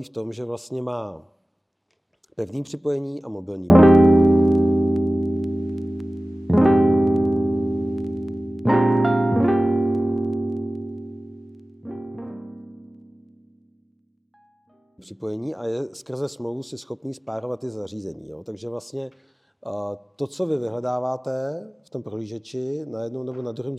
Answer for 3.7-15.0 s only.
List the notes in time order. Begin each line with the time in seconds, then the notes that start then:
Already playing: F2
3.71 G#3
3.75 C4 D#4
3.83 G4
6.50 F2 G#3
6.58 C4 D#4
6.66 G4
8.65 A#2 G#3 C4
8.69 D4 F4 G4 A#5
9.05 F5
9.32 G2
9.36 A#3
9.40 C#4 F4
9.48 G4
11.83 G2 A#3 C#4
11.89 F4 G4
12.14 G#2 A#3
12.22 C4
12.26 G3 D#4
14.34 G#5
14.65 G#2 A#3 C4 D#5
14.71 D#4 G4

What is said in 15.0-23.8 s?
připojení a je skrze smlouvu si schopný spárovat ty zařízení. Jo? Takže vlastně to, co vy vyhledáváte v tom prohlížeči na jednom nebo na druhém